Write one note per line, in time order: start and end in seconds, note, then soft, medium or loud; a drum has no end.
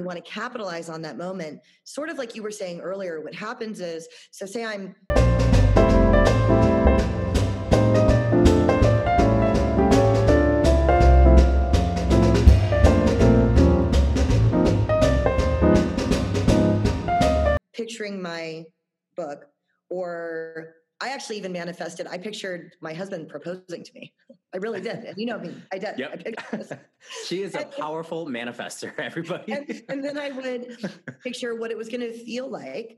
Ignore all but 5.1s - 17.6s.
5.15 5.51 A#1 medium
5.15 5.72 C5 medium
5.15 kick soft
5.15 snare soft
5.15 hi-hat pedal soft
5.39 snare soft
5.52 5.88 G1 medium
5.52 kick soft
5.52 snare medium
5.52 hi-hat pedal soft
5.75 6.23 G3 medium
5.75 6.24 A3 medium
5.75 6.24 C4 medium
5.75 6.24 E4 medium
5.75 5.89 C5 medium
5.75 snare soft
5.88 6.24 F1 medium
5.88 brush sweep soft
5.88 kick soft
5.88 snare soft
6.13 6.26 D5 medium
6.25 6.61 A1 medium
6.25 6.82 C5 medium
6.25 kick soft
6.25 snare medium
6.25 hi-hat pedal medium
6.49 6.96 G3 medium
6.49 6.97 A3 medium
6.49 6.97 C4 medium
6.49 6.97 E4 medium
6.61 6.97 E2 medium
6.61 kick soft
6.61 snare soft
6.85 6.95 C5 medium
6.85 kick soft
6.98 7.34 F2 medium
6.98 brush sweep soft
6.98 kick soft
6.98 snare soft
7.34 7.70 G2 medium
7.34 kick soft
7.34 snare soft
7.34 hi-hat pedal medium
7.71 8.07 A2 medium
7.71 8.08 G3 soft
7.71 8.09 A3 soft
7.71 8.09 C4 soft
7.71 8.09 D#4 medium
7.71 7.95 C5 medium
7.71 kick soft
7.71 snare medium
7.71 hi-hat pedal medium
7.94 8.08 D#5 medium
7.94 snare soft
8.08 8.44 A#2 medium
8.08 8.31 D5 medium
8.08 brush sweep soft
8.08 kick soft
8.08 snare soft
8.32 8.79 F3 medium
8.32 8.79 A3 medium
8.32 8.79 C4 medium
8.32 8.79 D4 medium
8.32 8.45 F4 medium
8.44 8.80 F2 medium
8.44 8.68 A4 medium
8.44 kick soft
8.44 snare medium
8.44 hi-hat pedal medium
8.68 8.82 C5 medium
8.68 snare soft
8.81 9.03 A2 medium
8.81 9.05 D5 medium
8.81 kick soft
8.81 snare soft
9.05 9.19 F5 medium
9.05 muted upright bass stroke soft
9.18 9.53 A1 medium
9.18 9.73 G3 medium
9.18 9.73 A3 medium
9.18 9.73 C#4 medium
9.18 9.73 E4 medium
9.18 9.41 C#5 medium
9.18 brush sweep soft
9.18 kick soft
9.18 snare soft
9.42 9.50 E5 medium
9.54 9.90 C#2 medium
9.54 kick soft
9.54 snare soft
9.77 9.89 G3 medium
9.77 9.90 A3 medium
9.77 9.90 C#4 medium
9.77 9.90 G4 medium
9.91 10.26 A1 medium
9.91 10.25 C#4 medium
9.91 10.26 G4 medium
9.91 10.25 A4 medium
9.91 10.25 C#5 medium
9.91 kick soft
9.91 snare medium
9.91 hi-hat pedal medium
10.14 snare soft
10.27 10.63 D2 medium
10.27 10.62 D4 medium
10.27 10.62 F4 medium
10.27 10.62 A4 medium
10.27 10.62 D5 medium
10.27 brush sweep soft
10.27 kick soft
10.27 snare soft
10.63 10.99 C#2 medium
10.63 10.87 E4 medium
10.63 10.87 E5 medium
10.63 kick soft
10.63 snare medium
10.63 hi-hat pedal medium
10.89 11.22 F4 medium
10.89 11.22 C5 medium
10.89 11.22 D5 medium
10.89 11.22 F5 medium
11.00 11.36 C2 medium
11.00 kick soft
11.00 snare soft
11.25 11.36 F3 medium
11.25 11.37 A3 medium
11.25 11.37 C4 medium
11.25 11.37 E4 medium
11.37 11.72 D2 medium
11.37 brush sweep soft
11.37 kick soft
11.37 snare soft
11.73 12.09 F2 medium
11.73 kick soft
11.73 snare medium
11.73 hi-hat pedal medium
11.96 snare soft
12.10 12.45 A2 medium
12.10 12.31 F3 medium
12.10 12.31 A3 medium
12.10 12.31 C4 medium
12.10 12.32 E4 medium
12.10 snare soft
12.10 hi-hat pedal medium
12.22 snare medium
12.34 snare medium
12.46 12.82 G2 medium
12.46 brush sweep soft
12.46 kick medium
12.46 snare soft
12.46 crash medium
12.72 12.84 D5 medium
12.83 13.04 F2 medium
12.83 13.04 F3 medium
12.83 13.04 A3 medium
12.83 13.04 A#3 medium
12.83 13.05 D4 medium
12.83 13.07 C5 medium
12.83 kick soft
12.83 snare medium
12.83 hi-hat pedal soft
13.05 13.53 A#4 medium
13.05 muted upright bass stroke soft
13.05 snare soft
13.19 13.55 A#1 medium
13.19 13.41 F3 medium
13.19 13.41 A3 medium
13.19 13.41 A#3 medium
13.19 13.41 C4 medium
13.19 kick soft
13.19 snare soft
13.56 13.91 D#2 medium
13.56 13.77 F3 medium
13.56 13.78 G3 medium
13.56 13.78 C4 medium
13.56 13.78 C#4 medium
13.56 brush sweep soft
13.56 kick soft
13.56 snare soft
13.92 14.28 C#2 medium
13.92 kick soft
13.92 snare medium
13.92 hi-hat pedal soft
14.16 snare soft
14.29 14.50 A1 medium
14.29 kick soft
14.29 snare soft
14.52 14.64 F3 medium
14.52 14.65 A#3 medium
14.52 14.65 C4 medium
14.52 14.65 D#4 medium
14.52 muted upright bass stroke soft
14.65 15.01 G#1 medium
14.65 brush sweep soft
14.65 kick soft
14.65 snare soft
14.89 15.02 D#5 medium
15.01 15.23 C2 medium
15.01 15.25 D5 medium
15.01 kick soft
15.01 snare medium
15.01 hi-hat pedal soft
15.25 15.72 C5 medium
15.25 muted upright bass stroke soft
15.38 15.73 D#2 medium
15.38 kick soft
15.38 snare soft
15.62 15.74 F3 medium
15.62 15.74 G#3 medium
15.62 15.75 B3 medium
15.62 15.75 D#4 medium
15.74 15.96 F2 medium
15.74 brush sweep soft
15.74 kick soft
15.74 snare soft
15.97 muted upright bass stroke soft
15.97 snare soft
16.11 16.47 G2 medium
16.11 kick soft
16.11 snare medium
16.11 hi-hat pedal medium
16.34 snare soft
16.48 16.83 G#2 medium
16.48 16.69 F3 medium
16.48 16.69 G#3 medium
16.48 16.69 B3 medium
16.48 16.70 D#4 medium
16.48 kick soft
16.48 snare medium
16.48 hi-hat pedal medium
16.84 17.06 D#2 medium
16.84 brush sweep medium
16.84 kick soft
16.84 snare soft
17.07 17.21 F5 medium
17.07 muted upright bass stroke soft
17.20 17.56 D2 medium
17.20 17.44 D#5 medium
17.20 kick soft
17.20 snare medium
17.20 hi-hat pedal medium
17.46 17.57 D5 medium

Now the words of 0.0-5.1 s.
want to capitalize on that moment. Sort of like you were saying earlier, what happens is so say I'm